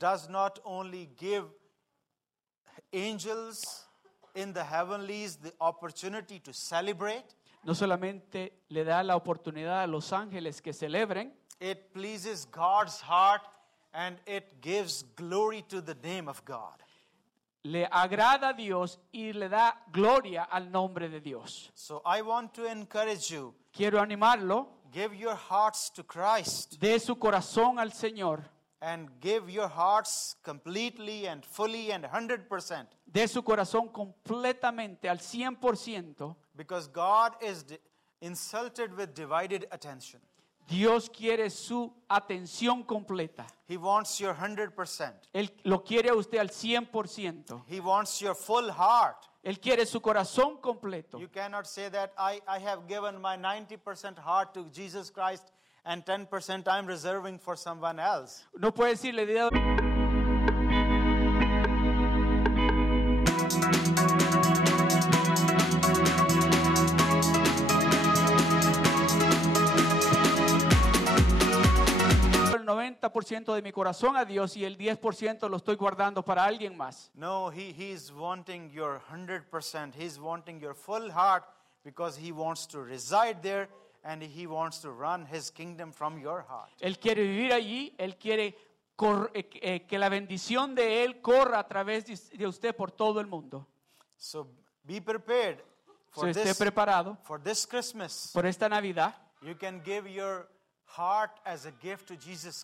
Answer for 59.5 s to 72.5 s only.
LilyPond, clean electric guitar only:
\new Staff \with { instrumentName = "Clean electric guitar" } { \time 4/4 \key e \lydian \tempo 4 = 129 <b dis' gis' b'>2~ <b dis' gis' b'>8 <b dis' gis' b'>4. | <b dis' gis' b'>2~ <b dis' gis' b'>8 <b dis' gis' b'>4. | <e fis b e'>2~ <e fis b e'>8 <e fis b e'>4. | <e fis b e'>2~ <e fis b e'>8 <e fis b e'>4. |
<e gis cis' e'>2~ <e gis cis' e'>8 <e gis cis' e'>4. | <e gis cis' e'>2~ <e gis cis' e'>8 r16 <e gis cis' e'>4~ <e gis cis' e'>16 | <fis ais cis' fis'>2 <fis ais cis' fis'>2 | }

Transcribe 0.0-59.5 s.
does not only give angels in the heavenlies the opportunity to celebrate, no solamente le da la oportunidad a los ángeles que celebren, it pleases God's heart and it gives glory to the name of God. le agrada a Dios y le da gloria al nombre de Dios. So I want to encourage you Quiero animarlo, give your hearts to Christ de su corazón al Señor, and give your hearts completely and fully and 100% de su corazón completamente al 100%. because God is insulted with divided attention. Dios quiere su atención completa. He wants your 100%. Él lo quiere a usted al 100%. He wants your full heart. Él quiere su corazón completo. You cannot say that I, I have given my 90% heart to Jesus Christ and 10% I'm reserving for someone else. No puede decir, le he dado